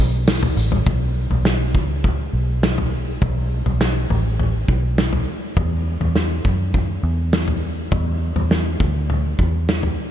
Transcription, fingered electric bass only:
Already playing: B1
0.57 A1
0.86 B1
1.30 B1
1.75 C#2
2.33 B1
3.22 B1
3.66 B1
4.10 A1
4.68 B1
5.57 E2
6.00 E2
6.45 F#2
7.03 E2
7.92 E2
8.36 E2
8.80 D2
9.39 E2

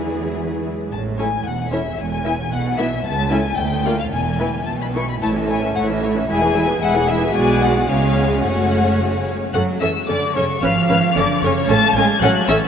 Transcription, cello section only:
Already playing: E3
0.92 A2
1.46 E2
1.98 E2
2.52 B2
3.05 C#2
3.58 D2
4.12 E2
4.67 B2
5.22 A2
5.76 A2
6.29 E2
6.82 E2
7.35 B2
7.89 C#3
8.43 F#2
9.54 F#3
9.81 E3
10.08 D3
10.35 C#3
10.62 F3
11.15 D3
11.42 C#3
11.69 A3
11.96 G#3
12.21 F#3
12.47 E3

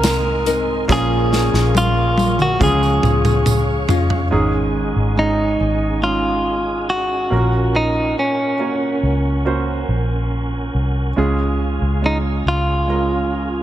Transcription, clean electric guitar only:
Already playing: A#4
0.92 G#4
1.78 F4
2.42 F#4
2.63 G#4
5.19 D#4
6.04 F4
6.90 F#4
7.76 D#4
8.19 C#4
12.06 D#4
12.48 F4

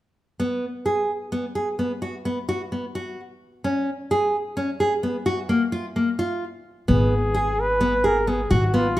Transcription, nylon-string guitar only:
0.40 B3
0.86 G#4
1.32 B3
1.55 G#4
1.79 B3
2.02 F#4
2.25 B3
2.49 F#4
2.72 B3
2.95 F#4
3.64 C#4
4.11 G#4
4.57 C#4
4.80 G#4
5.03 B3
5.26 F#4
5.49 A#3
5.72 F4
5.96 A#3
6.19 F4
6.88 B3
7.35 G#4
7.81 B3
8.04 G#4
8.27 B3
8.51 F#4
8.74 B3

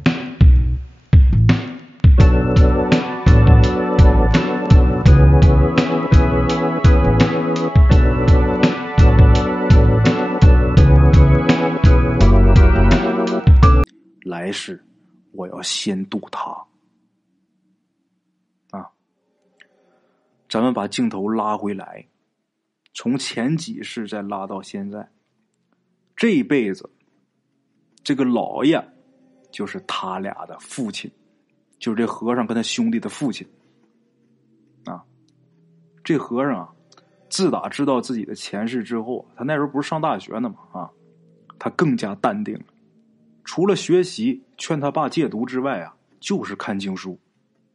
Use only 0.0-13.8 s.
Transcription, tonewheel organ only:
2.17 F#3 B3 D4 A4
3.26 F#3 B3 D4 A4
4.33 F#3 B3 D4 A4
4.67 F#3 B3 D4 A4
5.07 E3 B3 C#4 G#4
6.11 E3 B3 C#4 G#4
6.84 E3 B3 C#4 G#4
7.89 F#3 B3 D4 A4
9.00 F#3 B3 D4 A4
10.04 F#3 B3 D4 A4
10.42 F#3 B3 D4 A4
10.77 E3 B3 C#4 G#4
11.85 E3 B3 C#4 G#4
12.20 F#3 A#3 E4 G4
12.56 F#3 A#3 E4 G4
13.62 D3 B3 C#4 A4

